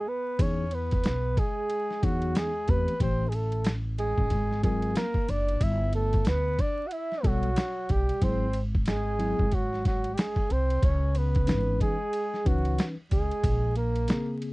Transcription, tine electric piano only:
0.39 0.64 E3 medium
0.39 0.64 B3 medium
0.39 0.64 D#4 medium
0.39 0.64 G#4 medium
2.03 2.50 E3 medium
2.03 2.51 B3 medium
2.03 2.51 D#4 medium
2.03 2.51 G#4 medium
2.68 2.92 E3 medium
2.68 2.92 A3 medium
2.68 2.92 C4 medium
2.68 2.93 G4 medium
3.00 3.25 E3 medium
3.00 3.25 A3 medium
3.00 3.25 C4 medium
3.00 3.25 G4 medium
4.63 5.03 F#3 medium
4.63 5.03 C4 medium
4.63 5.04 F4 medium
4.63 5.04 A#4 medium
7.23 7.48 G3 medium
7.23 7.48 B3 medium
7.23 7.49 F#4 medium
7.23 7.49 A4 medium
8.22 8.46 F#3 medium
8.22 8.47 C4 medium
8.22 8.47 E4 medium
8.22 8.47 G#4 medium
9.19 9.44 F#3 medium
9.19 9.44 C4 medium
9.19 9.44 E4 medium
9.19 9.44 G#4 medium
11.47 11.95 E3 medium
11.47 11.96 C#4 medium
11.47 11.96 D#4 medium
11.47 11.96 B4 medium
12.45 12.93 E3 medium
12.45 12.94 C#4 medium
12.45 12.94 D#4 medium
12.45 12.94 B4 medium
14.08 14.52 C#3 medium
14.08 14.52 A#3 medium
14.08 14.52 C4 medium
14.08 14.52 G#4 medium

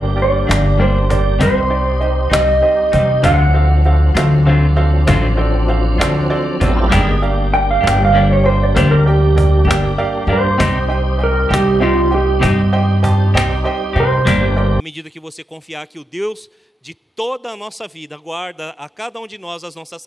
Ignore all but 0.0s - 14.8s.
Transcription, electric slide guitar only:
0.22 0.81 D5 medium
0.82 1.12 C5 medium
1.12 1.42 D5 medium
1.43 2.36 C5 medium
2.33 3.25 D#5 medium
3.26 6.27 F#5 medium
7.54 7.68 G5 medium
7.71 7.84 F5 medium
7.88 8.01 G5 medium
8.05 8.17 F5 medium
8.17 8.31 D5 medium
8.33 8.45 C#5 medium
8.46 8.60 C5 medium
8.63 8.77 D5 medium
8.77 8.91 C5 medium
8.91 9.06 A#4 medium
9.08 9.67 G4 medium
10.33 11.20 C5 medium
11.23 11.52 A#4 medium
11.54 11.82 G4 medium
11.82 12.12 F4 medium
12.15 12.43 G4 loud
14.00 14.80 C5 loud

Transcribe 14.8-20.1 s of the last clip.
medida que você confiar que o Deus de toda a nossa vida guarda a cada um de nós as nossas